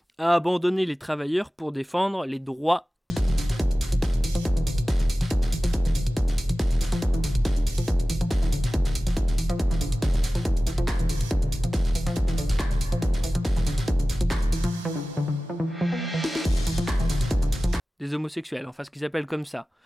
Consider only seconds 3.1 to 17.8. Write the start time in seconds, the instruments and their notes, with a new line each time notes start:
3.16 kick, snare, closed hi-hat
3.28 sub bass E1, synth arpeggio sound E3, snare, closed hi-hat, mid tom
3.38 sub bass E1, synth arpeggio sound D3, snare, closed hi-hat, open hi-hat
3.50 snare, closed hi-hat, mid tom
3.60 synth arpeggio sound D3, kick, closed hi-hat
3.71 sub bass E1, synth arpeggio sound D3, closed hi-hat, mid tom
3.81 sub bass E1, snare, closed hi-hat, open hi-hat
3.92 sub bass E1, synth arpeggio sound F3, closed hi-hat, mid tom
4.02 synth arpeggio sound E3, kick, snare, closed hi-hat
4.14 sub bass E1, closed hi-hat, mid tom
4.24 sub bass E1, synth arpeggio sound E3, open hi-hat
4.35 synth arpeggio sound F3, closed hi-hat, mid tom
4.45 kick, closed hi-hat
4.57 sub bass E1, synth arpeggio sound E3, closed hi-hat, mid tom
4.67 sub bass E1, synth arpeggio sound D3, closed hi-hat, open hi-hat
4.78 closed hi-hat, mid tom
4.88 synth arpeggio sound D3, kick, snare, closed hi-hat
4.99 sub bass E1, synth arpeggio sound D3, snare, closed hi-hat, mid tom
5.10 sub bass E1, closed hi-hat, open hi-hat
5.21 synth arpeggio sound F3, snare, closed hi-hat, mid tom
5.30 synth arpeggio sound E3, kick, closed hi-hat
5.42 sub bass E1, snare, closed hi-hat, mid tom
5.52 sub bass E1, synth arpeggio sound E3, closed hi-hat, open hi-hat
5.63 sub bass E1, synth arpeggio sound F3, snare, open hi-hat, mid tom
5.73 kick, closed hi-hat
5.85 sub bass E1, synth arpeggio sound E3, snare, closed hi-hat, mid tom
5.95 sub bass E1, synth arpeggio sound D3, closed hi-hat, open hi-hat
6.07 closed hi-hat, mid tom
6.17 synth arpeggio sound D3, kick, closed hi-hat
6.28 sub bass E1, synth arpeggio sound D3, snare, closed hi-hat, mid tom
6.38 sub bass E1, closed hi-hat, open hi-hat
6.49 synth arpeggio sound F3, closed hi-hat, mid tom
6.59 synth arpeggio sound E3, kick, snare, closed hi-hat
6.71 sub bass E1, snare, closed hi-hat, mid tom
6.81 sub bass E1, synth arpeggio sound E3, snare, closed hi-hat, open hi-hat
6.92 synth arpeggio sound F3, snare, closed hi-hat, mid tom
7.02 kick, closed hi-hat
7.14 sub bass E1, synth arpeggio sound E3, closed hi-hat, mid tom
7.24 sub bass E1, synth arpeggio sound D3, snare, closed hi-hat, open hi-hat
7.35 sub bass E1, closed hi-hat, mid tom
7.45 synth arpeggio sound D3, kick, snare, closed hi-hat
7.56 sub bass E1, synth arpeggio sound D3, closed hi-hat, mid tom
7.67 sub bass E1, open hi-hat
7.78 synth arpeggio sound F3, closed hi-hat, mid tom
7.88 synth arpeggio sound E3, kick, closed hi-hat
7.99 sub bass E1, closed hi-hat, mid tom
8.09 sub bass E1, synth arpeggio sound E3, closed hi-hat, open hi-hat
8.21 synth arpeggio sound F3, closed hi-hat, mid tom
8.31 kick, snare, closed hi-hat
8.42 sub bass E1, synth arpeggio sound E3, snare, closed hi-hat, mid tom
8.52 sub bass E1, synth arpeggio sound D3, closed hi-hat, open hi-hat
8.64 snare, closed hi-hat, mid tom
8.74 synth arpeggio sound D3, kick, closed hi-hat
8.85 sub bass E1, synth arpeggio sound D3, snare, closed hi-hat, mid tom
8.95 sub bass E1, closed hi-hat, open hi-hat
9.07 sub bass E1, synth arpeggio sound F3, snare, open hi-hat, mid tom
9.17 synth arpeggio sound E3, kick, closed hi-hat
9.28 sub bass E1, snare, closed hi-hat, mid tom
9.38 sub bass E1, synth arpeggio sound E3, closed hi-hat, open hi-hat
9.49 synth arpeggio sound F3, closed hi-hat, mid tom
9.60 kick, closed hi-hat
9.71 sub bass E1, synth arpeggio sound E3, snare, closed hi-hat, mid tom
9.81 sub bass E1, synth arpeggio sound D3, closed hi-hat, open hi-hat
9.92 closed hi-hat, mid tom
10.02 synth arpeggio sound D3, kick, snare, closed hi-hat
10.14 sub bass E1, synth arpeggio sound D3, snare, closed hi-hat, mid tom
10.23 sub bass E1, snare, closed hi-hat, open hi-hat
10.35 synth arpeggio sound F3, snare, closed hi-hat, mid tom
10.45 synth arpeggio sound E3, kick, closed hi-hat
10.57 sub bass E1, closed hi-hat, mid tom
10.66 sub bass E1, synth arpeggio sound E3, snare, closed hi-hat, open hi-hat
10.78 sub bass E1, synth arpeggio sound F3, closed hi-hat, mid tom
10.88 kick, snare, clap, closed hi-hat
10.99 sub bass E1, synth arpeggio sound E3, closed hi-hat, mid tom
11.09 sub bass E1, synth arpeggio sound D3, open hi-hat
11.21 closed hi-hat, mid tom
11.31 synth arpeggio sound D3, kick, closed hi-hat
11.42 sub bass E1, synth arpeggio sound D3, closed hi-hat, mid tom
11.52 sub bass E1, closed hi-hat, open hi-hat
11.64 synth arpeggio sound F3, closed hi-hat, mid tom
11.73 synth arpeggio sound E3, kick, snare, closed hi-hat
11.85 sub bass E1, snare, closed hi-hat, mid tom
11.95 sub bass E1, synth arpeggio sound E3, closed hi-hat, open hi-hat
12.07 synth arpeggio sound F3, snare, closed hi-hat, mid tom
12.16 kick, closed hi-hat
12.27 sub bass E1, synth arpeggio sound E3, snare, closed hi-hat, mid tom
12.37 sub bass E1, synth arpeggio sound D3, closed hi-hat, open hi-hat
12.49 sub bass E1, snare, open hi-hat, mid tom
12.59 synth arpeggio sound D3, kick, clap, closed hi-hat
12.70 sub bass E1, synth arpeggio sound D3, snare, closed hi-hat, mid tom
12.81 sub bass E1, closed hi-hat, open hi-hat
12.92 synth arpeggio sound F3, closed hi-hat, mid tom
13.02 synth arpeggio sound E3, kick, closed hi-hat
13.13 sub bass E1, snare, closed hi-hat, mid tom
13.23 sub bass E1, synth arpeggio sound E3, closed hi-hat, open hi-hat
13.35 synth arpeggio sound F3, closed hi-hat, mid tom
13.45 kick, snare, closed hi-hat
13.56 sub bass E1, synth arpeggio sound E3, snare, closed hi-hat, mid tom
13.66 sub bass E1, synth arpeggio sound D3, snare, closed hi-hat, open hi-hat
13.78 snare, closed hi-hat, mid tom
13.88 synth arpeggio sound D3, kick, closed hi-hat
13.99 sub bass E1, synth arpeggio sound D3, closed hi-hat, mid tom
14.09 sub bass E1, snare, closed hi-hat, open hi-hat
14.21 sub bass E1, synth arpeggio sound F3, closed hi-hat, mid tom
14.30 synth arpeggio sound E3, kick, snare, clap, closed hi-hat
14.42 sub bass E1, closed hi-hat, mid tom
14.52 sub bass E1, synth arpeggio sound E3, open hi-hat
14.64 synth arpeggio sound F3, closed hi-hat, mid tom
14.85 synth arpeggio sound E3
14.95 synth arpeggio sound D3
15.17 synth arpeggio sound D3
15.28 synth arpeggio sound D3
15.49 synth arpeggio sound F3
15.60 synth arpeggio sound E3, reverse cymbal
15.81 synth arpeggio sound F3
15.92 synth arpeggio sound B3
16.14 synth arpeggio sound E3
16.24 synth arpeggio sound E4, snare
16.35 synth arpeggio sound E4, snare
16.45 synth arpeggio sound E3, kick, closed hi-hat, crash, impact
16.56 sub bass E1, snare, closed hi-hat, mid tom
16.67 sub bass E1, synth arpeggio sound E3, closed hi-hat, open hi-hat, ride
16.78 synth arpeggio sound F3, closed hi-hat, mid tom
16.88 kick, snare, clap, closed hi-hat
16.99 sub bass E1, synth arpeggio sound E3, snare, closed hi-hat, mid tom
17.09 sub bass E1, synth arpeggio sound D3, snare, closed hi-hat, open hi-hat, ride
17.21 snare, closed hi-hat, mid tom
17.31 synth arpeggio sound D3, kick, closed hi-hat
17.42 sub bass E1, synth arpeggio sound D3, closed hi-hat, mid tom
17.52 sub bass E1, snare, closed hi-hat, open hi-hat, ride
17.64 sub bass E1, synth arpeggio sound F3, closed hi-hat, mid tom
17.73 synth arpeggio sound E3, kick, snare, clap, closed hi-hat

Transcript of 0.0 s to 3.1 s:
a abandonné les travailleurs pour défendre les droits